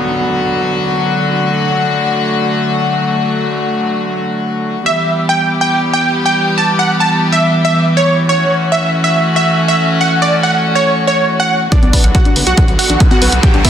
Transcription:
0.00 4.82 D3 medium
0.00 4.82 F#3 medium
0.00 1.40 B3 medium
0.00 4.82 F#4 medium
0.00 downlifter medium
1.43 4.83 A3 medium
4.86 11.68 E3 medium
4.86 8.26 G3 medium
4.86 8.26 B3 medium
4.86 8.26 G4 medium
4.86 5.13 E5 medium
5.29 5.49 G5 medium
5.61 5.81 G5 medium
5.93 6.13 G5 medium
6.26 6.45 G5 medium
6.58 6.71 A5 medium
6.79 6.92 F#5 medium
7.00 7.20 A5 medium
7.32 7.52 E5 medium
7.65 7.85 E5 medium
7.97 8.17 C#5 medium
8.29 11.68 A3 medium
8.29 11.68 C#4 medium
8.29 11.68 F#4 medium
8.29 8.56 C#5 medium
8.72 8.92 E5 medium
9.04 9.24 E5 medium
9.36 9.56 E5 medium
9.68 9.88 E5 medium
10.01 10.14 F#5 medium
10.22 10.35 D5 medium
10.43 10.63 F#5 medium
10.75 10.95 C#5 medium
11.07 11.27 C#5 medium
11.40 11.60 F#5 medium
11.72 13.69 D3 medium
11.72 13.69 F#3 medium
11.72 11.78 B3 medium
11.72 13.69 B3 medium
11.72 11.98 D4 medium
11.72 13.69 F#4 medium
11.72 11.98 D5 loud
11.72 kick loud
11.72 closed hi-hat medium
11.72 riser medium
11.83 11.89 B1 medium
11.83 closed hi-hat soft
11.83 high conga medium
11.93 12.02 B4 medium
11.93 kick medium
11.93 open hi-hat loud
12.04 12.10 B1 medium
12.04 12.13 F#5 medium
12.04 closed hi-hat soft
12.15 12.35 F#4 medium
12.15 12.35 F#5 medium
12.15 kick loud
12.15 closed hi-hat medium
12.25 12.31 D4 medium
12.25 closed hi-hat soft
12.36 12.43 F#1 medium
12.36 12.42 B3 medium
12.36 open hi-hat medium
12.47 12.53 B1 medium
12.47 12.67 F#4 medium
12.47 12.67 F#5 medium
12.47 closed hi-hat soft
12.57 12.66 B4 medium
12.57 kick loud
12.57 closed hi-hat medium
12.68 12.75 B1 medium
12.68 12.77 F#5 medium
12.68 closed hi-hat soft
12.79 12.99 F#4 medium
12.79 12.99 F#5 medium
12.79 open hi-hat loud
12.90 12.96 A1 medium
12.90 12.96 D4 medium
12.90 closed hi-hat soft
13.00 13.06 B3 medium
13.00 kick loud
13.00 closed hi-hat medium
13.11 13.31 F#4 medium
13.11 13.31 F#5 medium
13.11 closed hi-hat soft
13.11 high conga medium
13.22 13.28 B1 medium
13.22 13.30 B4 medium
13.22 open hi-hat medium
13.32 13.39 B1 medium
13.32 13.41 F#5 medium
13.32 closed hi-hat medium
13.43 13.56 G4 medium
13.43 13.56 G5 medium
13.43 kick loud
13.43 closed hi-hat soft
13.54 13.60 B1 medium
13.54 13.60 D4 medium
13.54 closed hi-hat soft
13.65 13.69 B3 medium
13.65 13.69 E4 medium
13.65 13.69 E5 medium
13.65 kick medium
13.65 open hi-hat loud

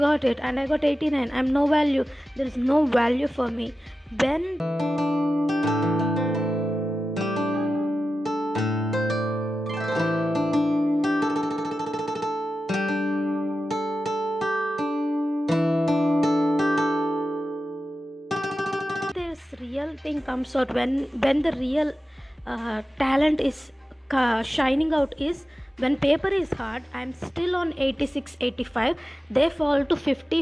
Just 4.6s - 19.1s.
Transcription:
4.60 5.81 E3 soft
4.60 4.79 D4 medium
4.60 6.34 E4 medium
4.79 4.97 D4 soft
4.98 7.36 D4 medium
5.49 7.20 G4 medium
5.63 7.69 A2 soft
5.67 7.87 A4 medium
5.82 7.19 E3 soft
5.99 7.36 A3 soft
6.16 7.53 C4 soft
6.34 7.71 E4 soft
7.16 9.25 G3 soft
7.21 9.56 G4 medium
7.36 8.74 D4 soft
8.25 8.58 A4 medium
8.55 10.68 A2 soft
8.55 9.91 A4 medium
8.93 9.88 C5 medium
9.10 9.83 D5 medium
9.66 11.00 C6 soft
9.66 10.88 D6 soft
9.73 11.32 G5 soft
9.73 11.18 A5 soft
9.80 11.68 D5 soft
9.80 11.52 E5 soft
9.88 11.22 A4 soft
9.88 11.86 C5 soft
9.95 12.04 E3 soft
9.95 11.03 G4 soft
9.99 12.60 E4 medium
10.35 10.53 D4 medium
10.53 12.88 D4 medium
11.04 12.73 G4 medium
11.22 11.29 A4 medium
11.30 11.35 A4 soft
11.36 11.42 A4 medium
11.43 11.50 A4 soft
11.50 11.58 A4 soft
11.58 11.64 A4 soft
11.65 11.71 A4 soft
11.71 11.79 A4 soft
11.79 11.86 A4 soft
11.86 11.93 A4 soft
11.93 11.98 A4 soft
11.99 12.07 A4 soft
12.08 12.15 A4 soft
12.15 12.22 A4 soft
12.22 13.70 A4 medium
12.69 14.76 G3 medium
12.74 14.41 G4 medium
12.88 14.23 D4 soft
13.70 14.05 A4 medium
14.06 16.23 A4 medium
14.41 16.59 G4 medium
14.78 15.87 D4 soft
15.48 17.60 E3 medium
15.48 18.12 E4 medium
15.88 18.67 D4 medium
16.23 16.77 A4 medium
16.59 18.30 G4 medium
16.77 18.97 A4 medium
18.31 18.36 G4 medium
18.36 18.43 G4 medium
18.43 18.51 G4 medium
18.51 18.58 G4 medium
18.58 18.65 G4 medium
18.66 18.72 G4 medium
18.73 18.80 G4 medium
18.80 18.89 G4 soft
18.89 18.95 G4 medium
18.95 19.02 G4 soft
19.02 19.08 G4 medium

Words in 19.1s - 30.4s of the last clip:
this real thing comes out when when the real uh, talent is uh, shining out is when paper is hard i'm still on 86 85 they fall to 50